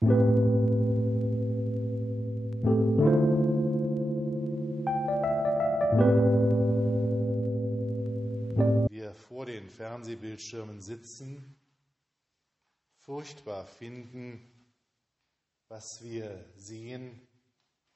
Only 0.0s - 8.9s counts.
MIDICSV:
0, 0, Header, 1, 2, 480
1, 0, Start_track
1, 0, Key_signature, 0, "minor"
1, 0, Tempo, 740741
1, 29, Time_signature, 4, 2, 24, 8
1, 5752, End_track
2, 0, Start_track
2, 0, Title_t, "Tine electric piano"
2, 0, Program_c, 0, 4
2, 11, Note_on_c, 0, 45, 72
2, 23, Note_on_c, 0, 57, 60
2, 40, Note_on_c, 0, 60, 62
2, 54, Note_on_c, 0, 67, 64
2, 66, Note_on_c, 0, 71, 74
2, 158, Control_c, 0, 64, 127
2, 1674, Note_off_c, 0, 45, 0
2, 1680, Note_off_c, 0, 57, 0
2, 1688, Note_off_c, 0, 60, 0
2, 1695, Note_off_c, 0, 67, 0
2, 1701, Note_off_c, 0, 71, 0
2, 1706, Note_on_c, 0, 45, 51
2, 1713, Note_on_c, 0, 57, 56
2, 1721, Note_on_c, 0, 60, 48
2, 1726, Note_on_c, 0, 67, 60
2, 1734, Note_on_c, 0, 69, 57
2, 1933, Note_on_c, 0, 50, 80
2, 1938, Note_off_c, 0, 57, 0
2, 1946, Note_on_c, 0, 57, 70
2, 1947, Note_off_c, 0, 45, 0
2, 1955, Note_off_c, 0, 60, 0
2, 1956, Control_c, 0, 64, 0
2, 1957, Note_off_c, 0, 67, 0
2, 1961, Note_off_c, 0, 69, 0
2, 1962, Note_on_c, 0, 64, 65
2, 1975, Note_on_c, 0, 65, 68
2, 1990, Note_on_c, 0, 72, 76
2, 2074, Control_c, 0, 64, 127
2, 3154, Note_on_c, 0, 79, 72
2, 3282, Note_off_c, 0, 79, 0
2, 3294, Note_on_c, 0, 74, 57
2, 3384, Note_off_c, 0, 74, 0
2, 3393, Note_on_c, 0, 76, 77
2, 3532, Note_on_c, 0, 74, 61
2, 3614, Note_off_c, 0, 76, 0
2, 3625, Note_off_c, 0, 74, 0
2, 3630, Note_on_c, 0, 76, 62
2, 3631, Note_on_c, 0, 77, 66
2, 3763, Note_off_c, 0, 77, 0
2, 3764, Note_on_c, 0, 74, 72
2, 3835, Note_off_c, 0, 50, 0
2, 3838, Note_on_c, 0, 45, 70
2, 3841, Note_off_c, 0, 57, 0
2, 3850, Note_off_c, 0, 64, 0
2, 3852, Note_off_c, 0, 76, 0
2, 3852, Note_on_c, 0, 57, 65
2, 3856, Note_off_c, 0, 65, 0
2, 3863, Note_off_c, 0, 72, 0
2, 3867, Note_on_c, 0, 59, 53
2, 3876, Control_c, 0, 64, 0
2, 3879, Note_on_c, 0, 67, 73
2, 3892, Note_on_c, 0, 71, 89
2, 3906, Note_on_c, 0, 60, 64
2, 3917, Note_off_c, 0, 59, 0
2, 3995, Note_off_c, 0, 74, 0
2, 4003, Control_c, 0, 64, 127
2, 5507, Note_off_c, 0, 45, 0
2, 5514, Note_off_c, 0, 57, 0
2, 5528, Note_off_c, 0, 67, 0
2, 5534, Note_off_c, 0, 71, 0
2, 5541, Note_off_c, 0, 60, 0
2, 5547, Note_on_c, 0, 45, 56
2, 5552, Note_on_c, 0, 57, 52
2, 5560, Note_on_c, 0, 60, 50
2, 5564, Note_on_c, 0, 67, 52
2, 5574, Note_on_c, 0, 74, 67
2, 5752, Note_off_c, 0, 45, 0
2, 5752, Note_off_c, 0, 57, 0
2, 5752, Note_off_c, 0, 60, 0
2, 5752, Note_off_c, 0, 67, 0
2, 5752, Note_off_c, 0, 74, 0
2, 5752, End_track
0, 0, End_of_file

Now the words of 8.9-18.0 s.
wir vor den Fernsehbildschirmen sitzen, furchtbar finden, was wir sehen,